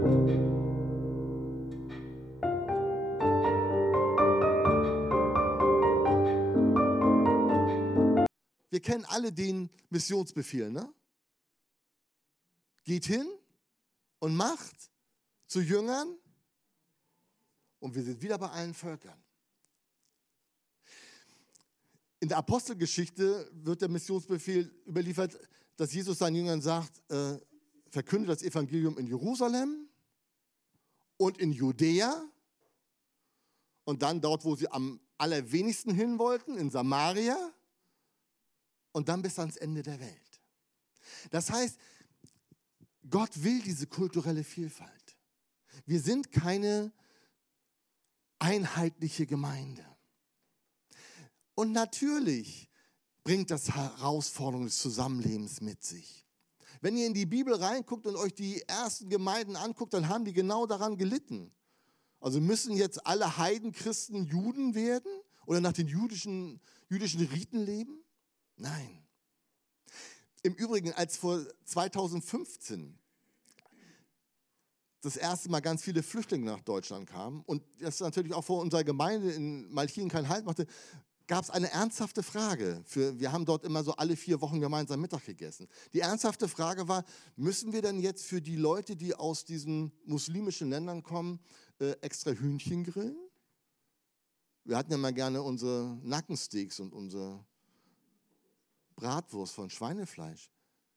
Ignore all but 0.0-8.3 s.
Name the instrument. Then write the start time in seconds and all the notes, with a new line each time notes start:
upright piano
0.02 C2 D#3 C4 G4 C5
2.43 F4 F5
2.68 G4 G5
3.20 G2 A4 A5
3.44 A#4 A#5
3.70 G3 D4 G4
3.94 C5 C6
4.18 G3 D4 G4 D5 D6
4.41 D#5 D#6
4.65 D2 D5 D6
5.11 G3 D4 G4 C5 C6
5.35 D5 D6
5.60 G3 D4 G4 C5 C6
5.82 A#4 A#5
6.05 G2 G4 G5
6.54 A3 C4 D#4
6.76 D5 D6
7.01 A3 C4 D#4 C5 C6
7.26 A#4 A#5
7.49 G2 A4 A5
7.96 A3 C4 D#4
8.17 F4 F5